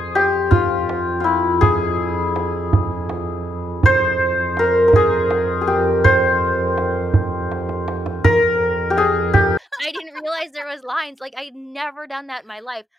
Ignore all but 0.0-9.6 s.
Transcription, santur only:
0, 0, Header, 1, 2, 480
1, 0, Start_track
1, 0, Tempo, 735294
1, 1065, Time_signature, 6, 3, 24, 8
1, 6251, End_track
2, 0, Start_track
2, 0, Title_t, "Santur"
2, 0, Program_c, 0, 15
2, 0, Note_on_c, 0, 68, 109
2, 0, Note_on_c, 0, 72, 55
2, 100, Note_on_c, 0, 67, 84
2, 139, Note_off_c, 0, 68, 0
2, 331, Note_on_c, 0, 65, 83
2, 739, Note_off_c, 0, 72, 0
2, 783, Note_off_c, 0, 65, 0
2, 785, Note_on_c, 0, 65, 51
2, 811, Note_on_c, 0, 64, 64
2, 850, Note_off_c, 0, 65, 0
2, 1051, Note_on_c, 0, 68, 89
2, 1090, Note_off_c, 0, 67, 0
2, 2517, Note_on_c, 0, 72, 104
2, 2997, Note_on_c, 0, 70, 78
2, 3033, Note_off_c, 0, 68, 0
2, 3092, Note_off_c, 0, 64, 0
2, 3182, Note_off_c, 0, 70, 0
2, 3184, Note_on_c, 0, 70, 58
2, 3236, Note_on_c, 0, 68, 89
2, 3662, Note_off_c, 0, 68, 0
2, 3664, Note_on_c, 0, 68, 52
2, 3704, Note_on_c, 0, 67, 60
2, 3743, Note_off_c, 0, 68, 0
2, 3942, Note_off_c, 0, 72, 0
2, 3945, Note_on_c, 0, 72, 98
2, 5032, Note_off_c, 0, 70, 0
2, 5382, Note_on_c, 0, 70, 106
2, 5667, Note_off_c, 0, 72, 0
2, 5750, Note_off_c, 0, 67, 0
2, 5812, Note_on_c, 0, 67, 67
2, 5860, Note_on_c, 0, 68, 85
2, 5899, Note_off_c, 0, 67, 0
2, 6094, Note_on_c, 0, 67, 90
2, 6133, Note_off_c, 0, 68, 0
2, 6251, Note_off_c, 0, 67, 0
2, 6251, Note_off_c, 0, 70, 0
2, 6251, End_track
0, 0, End_of_file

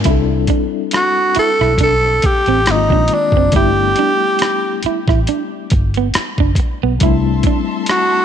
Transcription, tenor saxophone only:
0, 0, Header, 1, 2, 480
1, 0, Start_track
1, 0, Tempo, 869565
1, 29, Time_signature, 4, 2, 24, 8
1, 4550, End_track
2, 0, Start_track
2, 0, Title_t, "Tenor saxophone"
2, 0, Program_c, 0, 66
2, 529, Note_on_c, 0, 66, 79
2, 743, Note_off_c, 0, 66, 0
2, 768, Note_on_c, 0, 69, 93
2, 982, Note_off_c, 0, 69, 0
2, 1009, Note_on_c, 0, 69, 93
2, 1248, Note_on_c, 0, 67, 86
2, 1256, Note_off_c, 0, 69, 0
2, 1494, Note_on_c, 0, 63, 80
2, 1502, Note_off_c, 0, 67, 0
2, 1733, Note_on_c, 0, 62, 86
2, 1741, Note_off_c, 0, 63, 0
2, 1961, Note_off_c, 0, 62, 0
2, 1964, Note_on_c, 0, 67, 82
2, 2654, Note_off_c, 0, 67, 0
2, 4363, Note_on_c, 0, 66, 88
2, 4550, Note_off_c, 0, 66, 0
2, 4550, End_track
0, 0, End_of_file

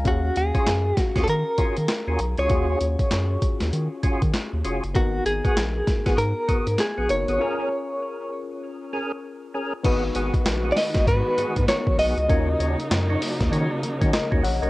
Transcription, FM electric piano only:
0, 0, Header, 1, 2, 480
1, 0, Start_track
1, 0, Key_signature, -6, "minor"
1, 0, Tempo, 612245
1, 41, Time_signature, 4, 2, 24, 8
1, 11523, End_track
2, 0, Start_track
2, 0, Title_t, "FM electric piano"
2, 0, Program_c, 0, 5
2, 0, Control_c, 0, 64, 127
2, 35, Note_on_c, 0, 61, 67
2, 42, Note_on_c, 0, 77, 63
2, 47, Note_on_c, 0, 66, 62
2, 51, Control_c, 0, 64, 0
2, 55, Note_on_c, 0, 68, 75
2, 202, Control_c, 0, 64, 127
2, 1927, Note_off_c, 0, 61, 0
2, 1930, Note_off_c, 0, 77, 0
2, 1932, Note_off_c, 0, 66, 0
2, 1936, Note_off_c, 0, 68, 0
2, 1954, Note_on_c, 0, 61, 67
2, 1961, Note_on_c, 0, 65, 57
2, 1966, Note_on_c, 0, 66, 61
2, 1974, Note_on_c, 0, 68, 75
2, 3846, Note_off_c, 0, 61, 0
2, 3850, Note_off_c, 0, 65, 0
2, 3852, Note_off_c, 0, 66, 0
2, 3856, Note_off_c, 0, 68, 0
2, 3874, Note_on_c, 0, 59, 70
2, 3879, Note_on_c, 0, 63, 58
2, 3885, Note_on_c, 0, 66, 59
2, 3890, Control_c, 0, 64, 0
2, 3892, Note_on_c, 0, 70, 69
2, 4013, Control_c, 0, 64, 127
2, 5526, Note_off_c, 0, 59, 0
2, 5529, Note_off_c, 0, 63, 0
2, 5532, Note_off_c, 0, 66, 0
2, 5535, Note_off_c, 0, 70, 0
2, 5557, Note_on_c, 0, 59, 51
2, 5557, Note_on_c, 0, 63, 48
2, 5561, Note_on_c, 0, 66, 47
2, 5567, Note_on_c, 0, 70, 57
2, 5789, Note_on_c, 0, 61, 68
2, 5797, Note_on_c, 0, 65, 62
2, 5799, Note_off_c, 0, 59, 0
2, 5799, Note_off_c, 0, 63, 0
2, 5801, Note_off_c, 0, 66, 0
2, 5801, Note_off_c, 0, 70, 0
2, 5804, Note_on_c, 0, 68, 62
2, 5810, Note_on_c, 0, 70, 74
2, 5812, Control_c, 0, 64, 0
2, 5926, Control_c, 0, 64, 127
2, 7683, Note_off_c, 0, 61, 0
2, 7687, Note_off_c, 0, 65, 0
2, 7691, Note_off_c, 0, 68, 0
2, 7694, Note_off_c, 0, 70, 0
2, 7710, Note_on_c, 0, 59, 72
2, 7717, Note_on_c, 0, 63, 72
2, 7722, Note_on_c, 0, 66, 72
2, 7729, Note_on_c, 0, 71, 83
2, 7731, Control_c, 0, 64, 0
2, 7849, Control_c, 0, 64, 127
2, 9127, Note_off_c, 0, 59, 0
2, 9130, Note_off_c, 0, 63, 0
2, 9133, Note_off_c, 0, 66, 0
2, 9136, Note_off_c, 0, 71, 0
2, 9158, Note_on_c, 0, 59, 52
2, 9160, Note_on_c, 0, 63, 49
2, 9162, Note_on_c, 0, 66, 48
2, 9166, Note_on_c, 0, 70, 61
2, 9628, Note_on_c, 0, 61, 66
2, 9632, Note_off_c, 0, 66, 0
2, 9635, Note_on_c, 0, 65, 59
2, 9637, Note_off_c, 0, 70, 0
2, 9639, Note_off_c, 0, 59, 0
2, 9641, Note_off_c, 0, 63, 0
2, 9641, Note_on_c, 0, 66, 60
2, 9646, Note_on_c, 0, 70, 72
2, 9652, Control_c, 0, 64, 0
2, 9787, Control_c, 0, 64, 127
2, 11055, Note_off_c, 0, 70, 0
2, 11080, Note_on_c, 0, 75, 70
2, 11085, Note_on_c, 0, 70, 60
2, 11308, Note_off_c, 0, 75, 0
2, 11311, Note_off_c, 0, 70, 0
2, 11317, Note_on_c, 0, 78, 80
2, 11321, Note_on_c, 0, 73, 62
2, 11457, Note_off_c, 0, 78, 0
2, 11460, Note_off_c, 0, 73, 0
2, 11463, Note_on_c, 0, 75, 67
2, 11466, Note_on_c, 0, 70, 60
2, 11523, Note_off_c, 0, 61, 0
2, 11523, Note_off_c, 0, 65, 0
2, 11523, Note_off_c, 0, 66, 0
2, 11523, Note_off_c, 0, 70, 0
2, 11523, Note_off_c, 0, 75, 0
2, 11523, End_track
0, 0, End_of_file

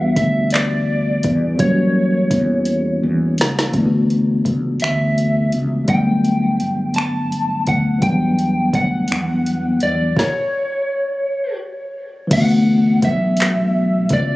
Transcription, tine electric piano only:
0, 0, Header, 1, 2, 480
1, 0, Start_track
1, 0, Key_signature, 2, "major"
1, 0, Tempo, 714286
1, 1074, Time_signature, 6, 3, 24, 8
1, 9648, End_track
2, 0, Start_track
2, 0, Title_t, "Tine electric piano"
2, 0, Program_c, 0, 4
2, 0, Control_c, 0, 64, 127
2, 0, Note_on_c, 0, 52, 64
2, 0, Note_on_c, 0, 55, 62
2, 0, Note_on_c, 0, 59, 62
2, 0, Note_on_c, 0, 62, 58
2, 0, Note_on_c, 0, 66, 73
2, 1034, Note_off_c, 0, 52, 0
2, 1043, Note_off_c, 0, 55, 0
2, 1044, Note_on_c, 0, 52, 69
2, 1049, Note_off_c, 0, 59, 0
2, 1056, Note_off_c, 0, 62, 0
2, 1060, Note_on_c, 0, 55, 64
2, 1064, Note_off_c, 0, 66, 0
2, 1073, Note_on_c, 0, 58, 59
2, 1084, Control_c, 0, 64, 0
2, 1090, Note_on_c, 0, 61, 59
2, 1105, Note_on_c, 0, 66, 72
2, 1179, Control_c, 0, 64, 127
2, 2472, Note_off_c, 0, 52, 0
2, 2480, Note_off_c, 0, 55, 0
2, 2486, Note_off_c, 0, 58, 0
2, 2492, Note_on_c, 0, 52, 64
2, 2495, Note_off_c, 0, 61, 0
2, 2502, Note_off_c, 0, 66, 0
2, 2506, Note_on_c, 0, 57, 64
2, 2519, Note_on_c, 0, 59, 66
2, 2523, Control_c, 0, 64, 0
2, 2534, Note_on_c, 0, 62, 61
2, 2549, Note_on_c, 0, 64, 58
2, 2575, Note_off_c, 0, 64, 0
2, 2594, Note_on_c, 0, 66, 77
2, 2624, Control_c, 0, 64, 127
2, 3916, Note_off_c, 0, 52, 0
2, 3923, Note_off_c, 0, 57, 0
2, 3929, Note_off_c, 0, 59, 0
2, 3929, Note_on_c, 0, 55, 57
2, 3937, Note_off_c, 0, 62, 0
2, 3941, Note_on_c, 0, 57, 55
2, 3956, Note_on_c, 0, 59, 54
2, 3962, Control_c, 0, 64, 0
2, 3967, Note_off_c, 0, 66, 0
2, 3973, Note_on_c, 0, 62, 55
2, 3986, Note_on_c, 0, 54, 65
2, 4081, Control_c, 0, 64, 127
2, 5354, Note_off_c, 0, 55, 0
2, 5361, Note_off_c, 0, 57, 0
2, 5366, Note_on_c, 0, 52, 64
2, 5368, Note_off_c, 0, 59, 0
2, 5377, Note_off_c, 0, 62, 0
2, 5382, Note_on_c, 0, 55, 52
2, 5383, Note_off_c, 0, 54, 0
2, 5397, Note_on_c, 0, 59, 56
2, 5401, Control_c, 0, 64, 0
2, 5411, Note_on_c, 0, 62, 53
2, 5426, Note_on_c, 0, 54, 67
2, 5529, Control_c, 0, 64, 127
2, 6793, Note_off_c, 0, 52, 0
2, 6801, Note_off_c, 0, 55, 0
2, 6809, Note_off_c, 0, 59, 0
2, 6816, Note_off_c, 0, 62, 0
2, 6823, Note_off_c, 0, 54, 0
2, 6843, Control_c, 0, 64, 0
2, 8248, Note_on_c, 0, 52, 71
2, 8263, Note_on_c, 0, 57, 62
2, 8278, Note_on_c, 0, 59, 58
2, 8293, Note_on_c, 0, 62, 59
2, 8309, Note_on_c, 0, 66, 68
2, 8408, Control_c, 0, 64, 127
2, 9648, Note_off_c, 0, 52, 0
2, 9648, Note_off_c, 0, 57, 0
2, 9648, Note_off_c, 0, 59, 0
2, 9648, Note_off_c, 0, 62, 0
2, 9648, Note_off_c, 0, 66, 0
2, 9648, End_track
0, 0, End_of_file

